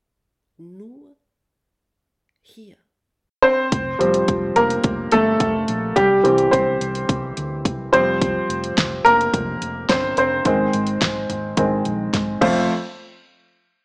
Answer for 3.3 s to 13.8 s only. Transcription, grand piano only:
3.42 3.99 C4 medium
3.42 4.59 C5 medium
3.99 4.80 F3 soft
3.99 4.80 G3 soft
3.99 4.80 C4 soft
4.56 5.09 A#3 medium
4.56 5.08 A#4 medium
5.12 5.93 A3 medium
5.12 5.99 A4 medium
5.96 6.22 G3 medium
5.96 6.48 G4 medium
6.23 7.04 E3 soft
6.23 7.05 G3 soft
6.23 6.51 C4 soft
6.51 7.05 C4 medium
6.51 7.04 C5 medium
7.92 10.13 F3 soft
7.92 10.13 G3 soft
7.92 9.88 C4 medium
7.92 9.09 C5 medium
9.05 9.85 A#3 medium
9.05 9.92 A#4 loud
9.89 10.16 C4 medium
9.89 10.16 C5 medium
10.18 10.45 C4 medium
10.18 12.10 C5 medium
10.46 11.26 D#3 soft
10.46 11.26 G#3 soft
10.46 11.26 C4 medium
11.57 11.83 D#3 soft
11.57 11.83 G#3 soft
11.57 11.83 C4 soft
12.41 12.68 F2 medium
12.41 12.67 A3 medium
12.41 12.67 C4 medium
12.41 12.68 F4 medium
12.41 12.68 C5 medium

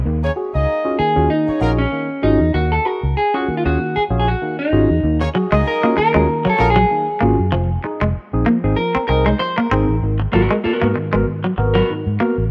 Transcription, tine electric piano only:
0.05 0.21 D#3 medium
0.05 0.21 A#3 medium
0.36 0.52 F#4 medium
0.36 0.52 G#4 medium
0.85 0.97 C#4 medium
0.85 0.97 F4 medium
0.85 0.97 F#4 medium
0.85 0.97 G#4 medium
0.99 1.14 D#3 medium
0.99 1.14 A#3 medium
1.16 1.28 C#4 medium
1.16 1.28 F4 medium
1.16 1.28 F#4 medium
1.16 1.28 G#4 medium
1.30 1.45 D#3 medium
1.30 1.45 A#3 medium
1.60 1.76 C#4 medium
1.60 1.76 F4 medium
1.60 1.76 F#4 medium
1.60 1.76 G#4 medium
1.79 1.84 F#4 soft
1.79 1.84 G#4 soft
1.92 2.08 D#3 medium
1.92 2.08 A#3 medium
2.22 2.38 C#4 medium
2.22 2.39 F4 medium
2.22 2.39 F#4 medium
2.22 2.39 G#4 medium
2.41 2.47 F#4 soft
2.41 2.47 G#4 soft
2.55 2.70 D#3 medium
2.55 2.70 A#3 medium
2.86 3.01 F#4 medium
2.86 3.01 G#4 medium
3.34 3.46 C#4 medium
3.34 3.47 F4 medium
3.34 3.47 F#4 medium
3.34 3.47 G#4 medium
3.48 3.64 D#3 medium
3.48 3.63 A#3 medium
3.65 3.78 C#4 medium
3.65 3.78 F4 medium
3.65 3.78 F#4 medium
3.65 3.78 G#4 medium
3.79 3.94 D#3 medium
3.79 3.95 A#3 medium
4.10 4.26 C#4 medium
4.10 4.26 F4 medium
4.10 4.26 F#4 medium
4.10 4.26 G#4 medium
4.42 4.57 D#3 medium
4.42 4.57 A#3 medium
4.72 4.88 C#4 medium
4.72 4.88 F4 medium
4.72 4.88 F#4 medium
4.72 4.88 G#4 medium
4.90 4.96 G#4 soft
5.04 5.19 D#3 medium
5.04 5.19 A#3 medium
5.34 5.50 F#4 medium
5.34 5.50 G#4 medium
5.84 5.96 C#4 medium
5.84 5.96 F4 medium
5.84 5.96 F#4 medium
5.84 5.96 G#4 medium
5.97 6.13 D#3 soft
5.97 6.13 A#3 medium
6.14 6.27 C#4 medium
6.14 6.27 F4 medium
6.14 6.27 F#4 medium
6.14 6.27 G#4 medium
6.29 6.44 D#3 medium
6.29 6.44 A#3 medium
6.59 6.75 C#4 medium
6.59 6.75 F4 medium
6.59 6.75 F#4 medium
6.59 6.75 G#4 medium
6.77 6.83 F#4 soft
6.77 6.83 G#4 soft
6.91 7.06 D#3 medium
6.91 7.06 A#3 medium
7.22 7.37 C#4 medium
7.22 7.37 F4 medium
7.22 7.37 F#4 medium
7.22 7.38 G#4 medium
7.40 7.45 F#4 soft
7.40 7.45 G#4 soft
7.54 7.69 F3 medium
7.84 8.00 D#4 medium
7.84 8.00 G#4 medium
8.33 8.45 C4 medium
8.33 8.45 D#4 medium
8.33 8.45 G#4 medium
8.47 8.62 F3 medium
8.64 8.76 C4 medium
8.64 8.76 D#4 medium
8.64 8.76 G#4 loud
8.78 8.93 F3 medium
9.09 9.24 C4 medium
9.09 9.24 D#4 medium
9.09 9.24 G#4 loud
9.27 9.32 D#4 soft
9.27 9.32 G#4 soft
9.41 9.56 F3 medium
9.72 9.87 C4 medium
9.72 9.87 D#4 medium
9.72 9.87 G#4 medium
9.89 9.94 G#4 soft
10.03 10.18 G#2 medium
10.03 10.18 D#3 medium
10.34 10.49 F#4 medium
10.34 10.49 A#4 medium
10.82 10.94 B3 medium
10.82 10.94 F#4 medium
10.82 10.94 A#4 medium
10.96 11.11 G#2 medium
10.96 11.11 D#3 medium
11.13 11.25 B3 medium
11.13 11.25 F#4 medium
11.13 11.25 A#4 medium
11.27 11.42 G#2 medium
11.27 11.42 D#3 medium
11.58 11.73 B3 medium
11.58 11.73 F#4 medium
11.58 11.73 A#4 medium
11.76 11.81 F#4 soft
11.76 11.81 A#4 soft
11.90 12.04 G#2 medium
11.90 12.04 D#3 medium
12.21 12.36 B3 medium
12.21 12.36 F#4 medium
12.21 12.36 A#4 medium
12.37 12.43 F#4 soft
12.37 12.43 A#4 soft

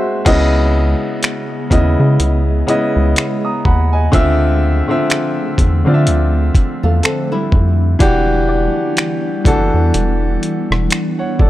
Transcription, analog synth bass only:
0.26 0.95 C#2 loud
1.71 1.96 D#2 loud
2.00 2.18 C#3 loud
2.20 2.63 C#2 medium
2.96 3.15 C#2 medium
3.65 4.09 D#2 medium
4.13 4.82 D2 loud
5.58 5.84 E2 medium
5.87 6.09 D3 loud
6.07 6.51 D2 medium
6.84 7.02 E2 medium
7.52 7.96 F2 loud
8.00 8.69 E1 loud
9.45 9.71 F#1 medium
9.74 9.92 E2 loud
9.94 10.38 E1 medium
10.71 10.89 E1 loud
11.40 11.49 G#1 medium

